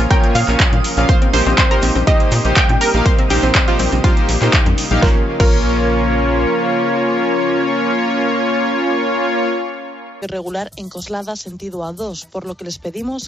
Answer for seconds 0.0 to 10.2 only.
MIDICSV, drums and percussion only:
0, 0, Header, 1, 2, 480
1, 0, Start_track
1, 0, Tempo, 491803
1, 1064, Time_signature, 4, 2, 24, 8
1, 9973, End_track
2, 0, Start_track
2, 0, Title_t, "Drums"
2, 103, Note_on_c, 9, 36, 117
2, 105, Note_on_c, 9, 42, 68
2, 116, Note_on_c, 9, 82, 36
2, 200, Note_off_c, 9, 36, 0
2, 202, Note_off_c, 9, 42, 0
2, 214, Note_off_c, 9, 82, 0
2, 230, Note_on_c, 9, 42, 37
2, 327, Note_off_c, 9, 42, 0
2, 342, Note_on_c, 9, 82, 90
2, 344, Note_on_c, 9, 46, 105
2, 440, Note_off_c, 9, 82, 0
2, 442, Note_off_c, 9, 46, 0
2, 470, Note_on_c, 9, 42, 39
2, 471, Note_on_c, 9, 39, 35
2, 472, Note_on_c, 9, 82, 54
2, 568, Note_off_c, 9, 42, 0
2, 569, Note_off_c, 9, 39, 0
2, 569, Note_off_c, 9, 82, 0
2, 582, Note_on_c, 9, 82, 40
2, 583, Note_on_c, 9, 36, 107
2, 584, Note_on_c, 9, 42, 69
2, 586, Note_on_c, 9, 39, 115
2, 679, Note_off_c, 9, 82, 0
2, 680, Note_off_c, 9, 36, 0
2, 682, Note_off_c, 9, 42, 0
2, 683, Note_off_c, 9, 39, 0
2, 709, Note_on_c, 9, 63, 91
2, 709, Note_on_c, 9, 64, 77
2, 710, Note_on_c, 9, 42, 40
2, 806, Note_off_c, 9, 63, 0
2, 806, Note_off_c, 9, 64, 0
2, 807, Note_off_c, 9, 42, 0
2, 823, Note_on_c, 9, 46, 106
2, 827, Note_on_c, 9, 82, 86
2, 921, Note_off_c, 9, 46, 0
2, 925, Note_off_c, 9, 82, 0
2, 944, Note_on_c, 9, 82, 56
2, 949, Note_on_c, 9, 42, 40
2, 1042, Note_off_c, 9, 82, 0
2, 1046, Note_off_c, 9, 42, 0
2, 1060, Note_on_c, 9, 82, 38
2, 1063, Note_on_c, 9, 36, 118
2, 1063, Note_on_c, 9, 42, 68
2, 1158, Note_off_c, 9, 82, 0
2, 1160, Note_off_c, 9, 36, 0
2, 1161, Note_off_c, 9, 42, 0
2, 1189, Note_on_c, 9, 42, 43
2, 1287, Note_off_c, 9, 42, 0
2, 1303, Note_on_c, 9, 46, 102
2, 1303, Note_on_c, 9, 63, 89
2, 1313, Note_on_c, 9, 82, 92
2, 1400, Note_off_c, 9, 63, 0
2, 1401, Note_off_c, 9, 46, 0
2, 1410, Note_off_c, 9, 82, 0
2, 1430, Note_on_c, 9, 82, 45
2, 1528, Note_off_c, 9, 82, 0
2, 1542, Note_on_c, 9, 36, 102
2, 1544, Note_on_c, 9, 42, 70
2, 1545, Note_on_c, 9, 39, 115
2, 1545, Note_on_c, 9, 82, 36
2, 1640, Note_off_c, 9, 36, 0
2, 1641, Note_off_c, 9, 42, 0
2, 1643, Note_off_c, 9, 39, 0
2, 1643, Note_off_c, 9, 82, 0
2, 1669, Note_on_c, 9, 42, 43
2, 1767, Note_off_c, 9, 42, 0
2, 1776, Note_on_c, 9, 82, 86
2, 1783, Note_on_c, 9, 46, 97
2, 1874, Note_off_c, 9, 82, 0
2, 1881, Note_off_c, 9, 46, 0
2, 1908, Note_on_c, 9, 42, 42
2, 1908, Note_on_c, 9, 63, 67
2, 1913, Note_on_c, 9, 82, 50
2, 2006, Note_off_c, 9, 42, 0
2, 2006, Note_off_c, 9, 63, 0
2, 2011, Note_off_c, 9, 82, 0
2, 2022, Note_on_c, 9, 36, 117
2, 2023, Note_on_c, 9, 42, 74
2, 2120, Note_off_c, 9, 36, 0
2, 2120, Note_off_c, 9, 42, 0
2, 2149, Note_on_c, 9, 42, 39
2, 2246, Note_off_c, 9, 42, 0
2, 2259, Note_on_c, 9, 82, 81
2, 2263, Note_on_c, 9, 46, 104
2, 2357, Note_off_c, 9, 82, 0
2, 2360, Note_off_c, 9, 46, 0
2, 2387, Note_on_c, 9, 82, 45
2, 2388, Note_on_c, 9, 42, 41
2, 2485, Note_off_c, 9, 82, 0
2, 2486, Note_off_c, 9, 42, 0
2, 2503, Note_on_c, 9, 36, 106
2, 2503, Note_on_c, 9, 42, 67
2, 2504, Note_on_c, 9, 39, 124
2, 2507, Note_on_c, 9, 82, 40
2, 2600, Note_off_c, 9, 36, 0
2, 2600, Note_off_c, 9, 42, 0
2, 2602, Note_off_c, 9, 39, 0
2, 2604, Note_off_c, 9, 82, 0
2, 2629, Note_on_c, 9, 42, 41
2, 2629, Note_on_c, 9, 63, 97
2, 2726, Note_off_c, 9, 42, 0
2, 2727, Note_off_c, 9, 63, 0
2, 2742, Note_on_c, 9, 46, 108
2, 2747, Note_on_c, 9, 82, 92
2, 2840, Note_off_c, 9, 46, 0
2, 2844, Note_off_c, 9, 82, 0
2, 2869, Note_on_c, 9, 42, 40
2, 2870, Note_on_c, 9, 82, 55
2, 2966, Note_off_c, 9, 42, 0
2, 2968, Note_off_c, 9, 82, 0
2, 2981, Note_on_c, 9, 82, 35
2, 2983, Note_on_c, 9, 36, 115
2, 2983, Note_on_c, 9, 42, 73
2, 3079, Note_off_c, 9, 82, 0
2, 3080, Note_off_c, 9, 36, 0
2, 3081, Note_off_c, 9, 42, 0
2, 3109, Note_on_c, 9, 42, 41
2, 3206, Note_off_c, 9, 42, 0
2, 3222, Note_on_c, 9, 82, 88
2, 3223, Note_on_c, 9, 63, 95
2, 3224, Note_on_c, 9, 46, 105
2, 3319, Note_off_c, 9, 82, 0
2, 3321, Note_off_c, 9, 63, 0
2, 3322, Note_off_c, 9, 46, 0
2, 3350, Note_on_c, 9, 42, 43
2, 3353, Note_on_c, 9, 82, 56
2, 3447, Note_off_c, 9, 42, 0
2, 3451, Note_off_c, 9, 82, 0
2, 3463, Note_on_c, 9, 36, 97
2, 3463, Note_on_c, 9, 42, 72
2, 3464, Note_on_c, 9, 39, 122
2, 3467, Note_on_c, 9, 82, 39
2, 3561, Note_off_c, 9, 36, 0
2, 3561, Note_off_c, 9, 42, 0
2, 3562, Note_off_c, 9, 39, 0
2, 3565, Note_off_c, 9, 82, 0
2, 3589, Note_on_c, 9, 42, 41
2, 3686, Note_off_c, 9, 42, 0
2, 3702, Note_on_c, 9, 82, 97
2, 3703, Note_on_c, 9, 46, 102
2, 3704, Note_on_c, 9, 64, 85
2, 3799, Note_off_c, 9, 82, 0
2, 3801, Note_off_c, 9, 46, 0
2, 3802, Note_off_c, 9, 64, 0
2, 3830, Note_on_c, 9, 42, 42
2, 3830, Note_on_c, 9, 63, 68
2, 3833, Note_on_c, 9, 82, 54
2, 3927, Note_off_c, 9, 42, 0
2, 3927, Note_off_c, 9, 63, 0
2, 3931, Note_off_c, 9, 82, 0
2, 3943, Note_on_c, 9, 36, 115
2, 3944, Note_on_c, 9, 42, 75
2, 3948, Note_on_c, 9, 82, 40
2, 4041, Note_off_c, 9, 36, 0
2, 4041, Note_off_c, 9, 42, 0
2, 4046, Note_off_c, 9, 82, 0
2, 4070, Note_on_c, 9, 42, 42
2, 4167, Note_off_c, 9, 42, 0
2, 4184, Note_on_c, 9, 46, 102
2, 4194, Note_on_c, 9, 82, 93
2, 4282, Note_off_c, 9, 46, 0
2, 4291, Note_off_c, 9, 82, 0
2, 4310, Note_on_c, 9, 42, 42
2, 4311, Note_on_c, 9, 39, 39
2, 4314, Note_on_c, 9, 82, 52
2, 4408, Note_off_c, 9, 42, 0
2, 4409, Note_off_c, 9, 39, 0
2, 4412, Note_off_c, 9, 82, 0
2, 4424, Note_on_c, 9, 36, 107
2, 4425, Note_on_c, 9, 42, 75
2, 4426, Note_on_c, 9, 39, 124
2, 4426, Note_on_c, 9, 82, 38
2, 4522, Note_off_c, 9, 36, 0
2, 4523, Note_off_c, 9, 42, 0
2, 4524, Note_off_c, 9, 39, 0
2, 4524, Note_off_c, 9, 82, 0
2, 4550, Note_on_c, 9, 42, 42
2, 4550, Note_on_c, 9, 63, 90
2, 4550, Note_on_c, 9, 64, 78
2, 4648, Note_off_c, 9, 42, 0
2, 4648, Note_off_c, 9, 63, 0
2, 4648, Note_off_c, 9, 64, 0
2, 4664, Note_on_c, 9, 46, 109
2, 4664, Note_on_c, 9, 82, 87
2, 4762, Note_off_c, 9, 46, 0
2, 4762, Note_off_c, 9, 82, 0
2, 4789, Note_on_c, 9, 82, 50
2, 4790, Note_on_c, 9, 42, 42
2, 4791, Note_on_c, 9, 64, 86
2, 4887, Note_off_c, 9, 82, 0
2, 4888, Note_off_c, 9, 42, 0
2, 4888, Note_off_c, 9, 64, 0
2, 4904, Note_on_c, 9, 36, 114
2, 4904, Note_on_c, 9, 38, 81
2, 5002, Note_off_c, 9, 36, 0
2, 5002, Note_off_c, 9, 38, 0
2, 5270, Note_on_c, 9, 36, 114
2, 5270, Note_on_c, 9, 49, 86
2, 5367, Note_off_c, 9, 36, 0
2, 5368, Note_off_c, 9, 49, 0
2, 9973, End_track
0, 0, End_of_file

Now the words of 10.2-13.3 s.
irregular en Coslada sentido A2, por lo que les pedimos